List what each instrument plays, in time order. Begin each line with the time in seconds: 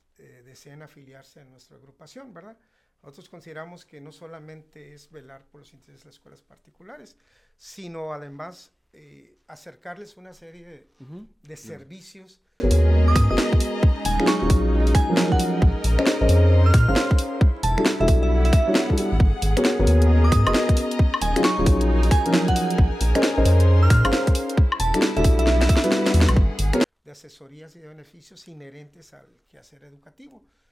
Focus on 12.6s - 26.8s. Already playing: analog synth pad G#3 B3 C#4 A#4, string section G#4
12.63 analog synth bass G#1, grand piano B3 F#4 G#4 A#4 C#5
12.71 analog synth bass D#2, open hi-hat
12.77 string section D#5
12.87 string section A#5
13.08 synth bell D#6
13.16 analog synth bass G#2, synth bell D#6, finger snap, kick, open hi-hat
13.30 analog synth bass F#1, grand piano B3 F#4 G#4 A#4 D#5, synth bell D#6
13.38 snare
13.53 kick
13.60 open hi-hat
13.83 string section D#4, analog synth pad D#4 G#4, kick
14.05 analog synth bass D#1, string section A#4, synth bell G#5, open hi-hat
14.20 grand piano F#3 C#4 D#4 F4 G#4, finger snap
14.27 synth bell C#6, snare
14.42 analog synth bass D#1, grand piano F#3 C#4 D#4 F4 G#4
14.50 analog synth bass A#1, kick, open hi-hat
14.58 string section D#5
14.87 open hi-hat
14.95 synth bell G#5, finger snap, kick, open hi-hat
15.09 grand piano F3 F#3 C#4 D#4 A#4
15.17 snare
15.32 synth bell F#5, kick
15.39 open hi-hat
15.62 analog synth bass A#1, analog synth pad D#4 C5, kick
15.84 analog synth bass A#1, open hi-hat
15.99 grand piano C#4 G#4 A#4 C5 D#5, finger snap
16.07 snare
16.21 analog synth bass A#1, grand piano C#4 G#4 A#4 C5 D#5
16.29 analog synth bass F2, open hi-hat
16.46 string section C6
16.66 synth bell F6
16.74 analog synth bass A#2, synth bell F6, finger snap, kick, open hi-hat
16.88 analog synth bass G#1, grand piano C#4 G#4 A#4 C5 F5, synth bell F6
16.96 snare
17.11 kick
17.18 open hi-hat
17.41 analog synth pad G3 D4 A4, string section E4, kick
17.63 analog synth bass E1, synth bell A5, open hi-hat
17.78 grand piano G3 D4 E4 F#4 A4, finger snap
17.86 snare
17.97 analog synth bass E1, grand piano G3 D4 E4 F#4 A4, string section B3, synth bell E5
18.08 analog synth bass B1, kick, open hi-hat
18.23 synth bell E5, string section F#5
18.45 synth bell E5, open hi-hat
18.53 synth bell E5, finger snap, kick, open hi-hat
18.67 grand piano G3 D4 E4 F#4 C#5
18.75 snare
18.90 grand piano G3 D4 E4 F#4 A4, kick
18.97 grand piano G3 D4 E4 F#4 A4, open hi-hat
19.12 analog synth bass A1
19.20 analog synth bass G#1, analog synth pad B3 C#4 A#4, string section G#4, kick
19.42 analog synth bass G#1, open hi-hat
19.57 grand piano B3 F#4 G#4 A#4 C#5, finger snap, closed hi-hat
19.65 snare
19.79 analog synth bass G#1, grand piano B3 F#4 G#4 A#4 C#5
19.87 analog synth bass D#2, open hi-hat
20.02 string section D#5 A#5, closed hi-hat
20.24 synth bell D#6
20.32 analog synth bass G#2, synth bell D#6, finger snap, kick, open hi-hat
20.46 analog synth bass F#1, grand piano B3 F#4 G#4 A#4 D#5, synth bell D#6, closed hi-hat, high woodblock
20.54 snare
20.69 kick, closed hi-hat
20.77 open hi-hat
20.91 closed hi-hat
20.99 analog synth pad D#4 G#4, string section D#4, kick
21.14 high woodblock
21.21 analog synth bass D#1, synth bell G#5, open hi-hat
21.31 string section G#5
21.36 grand piano F#3 C#4 D#4 F4 G#4, finger snap, closed hi-hat
21.44 synth bell C#6, snare
21.58 analog synth bass D#1, grand piano F#3 C#4 D#4 F4 G#4
21.64 analog synth bass A#1, string section A#4, kick, open hi-hat
21.81 closed hi-hat
22.03 open hi-hat
22.11 synth bell G#5, finger snap, kick, open hi-hat
22.26 grand piano F3 F#3 C#4 D#4 A#4, closed hi-hat
22.34 snare
22.48 synth bell F#5, kick, closed hi-hat
22.56 open hi-hat
22.70 closed hi-hat
22.78 analog synth bass A#1, analog synth pad C#4 D#4 C5, kick
23.01 analog synth bass A#1, open hi-hat
23.15 grand piano C#4 G#4 A#4 C5 D#5, finger snap, closed hi-hat
23.23 snare
23.37 analog synth bass A#1, grand piano C#4 G#4 A#4 C5 D#5
23.45 analog synth bass F2, open hi-hat
23.54 string section C6
23.60 closed hi-hat
23.83 synth bell F6
23.90 analog synth bass A#2, synth bell F6, finger snap, kick, open hi-hat
24.05 analog synth bass G#1, grand piano C#4 G#4 A#4 C5 F5, synth bell F6, closed hi-hat, high woodblock
24.13 snare
24.27 kick, closed hi-hat
24.35 open hi-hat
24.50 closed hi-hat
24.57 analog synth pad G3 D4 A4, string section E4, kick
24.72 high woodblock
24.80 analog synth bass E1, synth bell A5, open hi-hat
24.94 grand piano G3 D4 E4 F#4 A4, string section B3, finger snap, closed hi-hat
25.02 snare
25.16 analog synth bass E1, grand piano G3 D4 E4 F#4 A4, synth bell E5, closed hi-hat
25.24 analog synth bass B1, kick, open hi-hat
25.39 synth bell E5, string section F#5, closed hi-hat
25.47 snare
25.61 synth bell E5, snare, open hi-hat
25.69 synth bell E5, kick, open hi-hat
25.77 snare
25.84 grand piano G3 D4 E4 F#4 B4, closed hi-hat
25.92 snare
26.06 snare, closed hi-hat
26.14 analog synth bass E2, open hi-hat
26.21 snare
26.29 analog synth bass B1, closed hi-hat, high woodblock
26.36 analog synth bass G#1, analog synth pad B3 C#4 A#4, string section G#4, kick
26.59 analog synth bass G#1, open hi-hat
26.73 grand piano B3 F#4 G#4 A#4 C#5, finger snap, closed hi-hat
26.81 snare